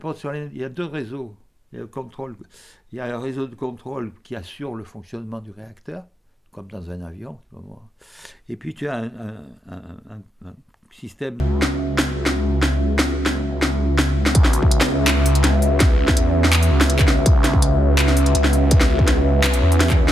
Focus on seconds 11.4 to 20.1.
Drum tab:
HH |----------------|----------------|x-o-x---x-oxx-o-|x---x---xo-oxo--|
CP |----------------|----------------|--------x-------|--------x----x--|
SD |--o---o--o---o--|-o--o---o---o--o|-o---o--o---o---|o--o---o---o--o-|
BD |----------------|----------------|o--o------------|o--o---------o--|

HH |x-o-x---x-oxx-o-|x---x---xo-oxo--|
CP |--------x-------|--------x----x--|
SD |--o------o---o--|-o--o---o---o--o|
BD |o--o------------|o--o---------o--|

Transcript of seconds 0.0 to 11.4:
porte sur Il y a deux réseaux. Il y a le contrôle. Il y a un réseau de contrôle qui assure le fonctionnement du réacteur, comme dans un avion. Et puis tu as un système